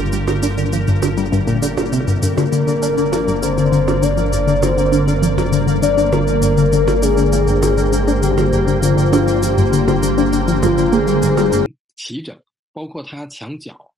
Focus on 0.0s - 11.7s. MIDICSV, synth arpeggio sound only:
0, 0, Header, 1, 2, 480
1, 0, Start_track
1, 0, Tempo, 600000
1, 1780, Time_signature, 4, 2, 24, 8
1, 9329, End_track
2, 0, Start_track
2, 0, Title_t, "Synth arpeggio sound"
2, 0, Program_c, 0, 84
2, 102, Note_on_c, 0, 55, 73
2, 156, Note_off_c, 0, 55, 0
2, 221, Note_on_c, 0, 50, 73
2, 275, Note_off_c, 0, 50, 0
2, 341, Note_on_c, 0, 62, 80
2, 373, Note_off_c, 0, 62, 0
2, 461, Note_on_c, 0, 50, 76
2, 515, Note_off_c, 0, 50, 0
2, 583, Note_on_c, 0, 53, 70
2, 614, Note_off_c, 0, 53, 0
2, 703, Note_on_c, 0, 43, 71
2, 734, Note_off_c, 0, 43, 0
2, 821, Note_on_c, 0, 50, 78
2, 875, Note_off_c, 0, 50, 0
2, 940, Note_on_c, 0, 55, 76
2, 995, Note_off_c, 0, 55, 0
2, 1059, Note_on_c, 0, 43, 97
2, 1114, Note_off_c, 0, 43, 0
2, 1179, Note_on_c, 0, 46, 74
2, 1262, Note_off_c, 0, 46, 0
2, 1300, Note_on_c, 0, 50, 96
2, 1333, Note_off_c, 0, 50, 0
2, 1419, Note_on_c, 0, 50, 75
2, 1452, Note_off_c, 0, 50, 0
2, 1540, Note_on_c, 0, 48, 72
2, 1595, Note_off_c, 0, 48, 0
2, 1660, Note_on_c, 0, 43, 72
2, 1715, Note_off_c, 0, 43, 0
2, 1781, Note_on_c, 0, 43, 80
2, 1813, Note_off_c, 0, 43, 0
2, 1899, Note_on_c, 0, 50, 73
2, 1954, Note_off_c, 0, 50, 0
2, 2020, Note_on_c, 0, 50, 75
2, 2102, Note_off_c, 0, 50, 0
2, 2138, Note_on_c, 0, 50, 72
2, 2194, Note_off_c, 0, 50, 0
2, 2261, Note_on_c, 0, 62, 79
2, 2293, Note_off_c, 0, 62, 0
2, 2379, Note_on_c, 0, 50, 77
2, 2434, Note_off_c, 0, 50, 0
2, 2498, Note_on_c, 0, 53, 73
2, 2532, Note_off_c, 0, 53, 0
2, 2620, Note_on_c, 0, 43, 74
2, 2653, Note_off_c, 0, 43, 0
2, 2738, Note_on_c, 0, 50, 81
2, 2794, Note_off_c, 0, 50, 0
2, 2862, Note_on_c, 0, 50, 74
2, 2943, Note_off_c, 0, 50, 0
2, 2978, Note_on_c, 0, 50, 75
2, 3034, Note_off_c, 0, 50, 0
2, 3100, Note_on_c, 0, 62, 73
2, 3133, Note_off_c, 0, 62, 0
2, 3220, Note_on_c, 0, 50, 79
2, 3275, Note_off_c, 0, 50, 0
2, 3338, Note_on_c, 0, 53, 74
2, 3372, Note_off_c, 0, 53, 0
2, 3458, Note_on_c, 0, 43, 73
2, 3492, Note_off_c, 0, 43, 0
2, 3579, Note_on_c, 0, 50, 73
2, 3634, Note_off_c, 0, 50, 0
2, 3700, Note_on_c, 0, 50, 80
2, 3782, Note_off_c, 0, 50, 0
2, 3818, Note_on_c, 0, 50, 75
2, 3874, Note_off_c, 0, 50, 0
2, 3937, Note_on_c, 0, 62, 74
2, 3971, Note_off_c, 0, 62, 0
2, 4060, Note_on_c, 0, 50, 74
2, 4114, Note_off_c, 0, 50, 0
2, 4177, Note_on_c, 0, 53, 79
2, 4212, Note_off_c, 0, 53, 0
2, 4298, Note_on_c, 0, 43, 76
2, 4332, Note_off_c, 0, 43, 0
2, 4417, Note_on_c, 0, 50, 72
2, 4473, Note_off_c, 0, 50, 0
2, 4535, Note_on_c, 0, 50, 74
2, 4620, Note_off_c, 0, 50, 0
2, 4657, Note_on_c, 0, 50, 79
2, 4713, Note_off_c, 0, 50, 0
2, 4779, Note_on_c, 0, 62, 72
2, 4812, Note_off_c, 0, 62, 0
2, 4897, Note_on_c, 0, 50, 74
2, 4953, Note_off_c, 0, 50, 0
2, 5019, Note_on_c, 0, 53, 75
2, 5052, Note_off_c, 0, 53, 0
2, 5140, Note_on_c, 0, 43, 79
2, 5173, Note_off_c, 0, 43, 0
2, 5260, Note_on_c, 0, 50, 73
2, 5315, Note_off_c, 0, 50, 0
2, 5382, Note_on_c, 0, 50, 72
2, 5463, Note_off_c, 0, 50, 0
2, 5499, Note_on_c, 0, 50, 72
2, 5554, Note_off_c, 0, 50, 0
2, 5620, Note_on_c, 0, 62, 80
2, 5653, Note_off_c, 0, 62, 0
2, 5738, Note_on_c, 0, 50, 75
2, 5794, Note_off_c, 0, 50, 0
2, 5860, Note_on_c, 0, 53, 75
2, 5893, Note_off_c, 0, 53, 0
2, 5978, Note_on_c, 0, 43, 71
2, 6012, Note_off_c, 0, 43, 0
2, 6101, Note_on_c, 0, 50, 80
2, 6155, Note_off_c, 0, 50, 0
2, 6218, Note_on_c, 0, 50, 75
2, 6301, Note_off_c, 0, 50, 0
2, 6339, Note_on_c, 0, 50, 73
2, 6394, Note_off_c, 0, 50, 0
2, 6461, Note_on_c, 0, 62, 76
2, 6493, Note_off_c, 0, 62, 0
2, 6581, Note_on_c, 0, 50, 78
2, 6635, Note_off_c, 0, 50, 0
2, 6700, Note_on_c, 0, 53, 75
2, 6733, Note_off_c, 0, 53, 0
2, 6820, Note_on_c, 0, 43, 73
2, 6853, Note_off_c, 0, 43, 0
2, 6940, Note_on_c, 0, 50, 72
2, 6995, Note_off_c, 0, 50, 0
2, 7057, Note_on_c, 0, 50, 80
2, 7141, Note_off_c, 0, 50, 0
2, 7177, Note_on_c, 0, 50, 72
2, 7233, Note_off_c, 0, 50, 0
2, 7300, Note_on_c, 0, 62, 76
2, 7333, Note_off_c, 0, 62, 0
2, 7419, Note_on_c, 0, 50, 74
2, 7474, Note_off_c, 0, 50, 0
2, 7541, Note_on_c, 0, 53, 80
2, 7573, Note_off_c, 0, 53, 0
2, 7661, Note_on_c, 0, 43, 74
2, 7693, Note_off_c, 0, 43, 0
2, 7783, Note_on_c, 0, 50, 76
2, 7836, Note_off_c, 0, 50, 0
2, 7901, Note_on_c, 0, 50, 72
2, 7983, Note_off_c, 0, 50, 0
2, 8021, Note_on_c, 0, 50, 81
2, 8075, Note_off_c, 0, 50, 0
2, 8141, Note_on_c, 0, 62, 75
2, 8173, Note_off_c, 0, 62, 0
2, 8264, Note_on_c, 0, 50, 72
2, 8317, Note_off_c, 0, 50, 0
2, 8382, Note_on_c, 0, 53, 76
2, 8414, Note_off_c, 0, 53, 0
2, 8502, Note_on_c, 0, 43, 79
2, 8534, Note_off_c, 0, 43, 0
2, 8622, Note_on_c, 0, 50, 75
2, 8676, Note_off_c, 0, 50, 0
2, 8740, Note_on_c, 0, 58, 73
2, 8795, Note_off_c, 0, 58, 0
2, 8862, Note_on_c, 0, 55, 73
2, 8916, Note_off_c, 0, 55, 0
2, 8981, Note_on_c, 0, 43, 94
2, 9036, Note_off_c, 0, 43, 0
2, 9101, Note_on_c, 0, 55, 73
2, 9183, Note_off_c, 0, 55, 0
2, 9220, Note_on_c, 0, 43, 73
2, 9275, Note_off_c, 0, 43, 0
2, 9329, End_track
0, 0, End_of_file